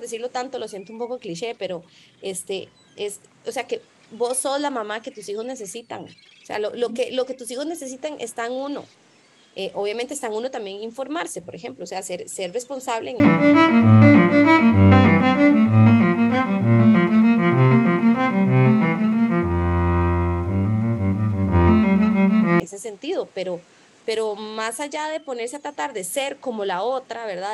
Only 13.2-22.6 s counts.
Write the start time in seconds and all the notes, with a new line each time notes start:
13.26 E3
13.41 D4
13.56 E4
13.71 A#3
13.84 A2
14.02 D4
14.17 F3
14.32 D4
14.47 E4
14.61 A#3
14.75 G2
14.92 C4
15.07 E3
15.22 C4
15.37 D4
15.54 A3
15.69 A2
15.86 A#3
16.02 F3
16.17 A#3
16.32 C4
16.48 G3
16.62 A#2
16.79 A3
16.94 F3
17.10 A3
17.24 A#3
17.40 F3
17.54 C3
17.71 A#3
17.85 F3
18.02 A#3
18.17 C4
18.33 G3
18.48 C3
18.65 A3
18.81 E3
18.98 A3
19.15 A#3
19.31 F3
19.46 F2
20.48 G2
20.65 A2
20.81 A#2
20.99 G2
21.16 A2
21.34 G2
21.49 F2
21.67 A3
21.83 G3
21.98 A3
22.15 G3
22.30 A3
22.45 F3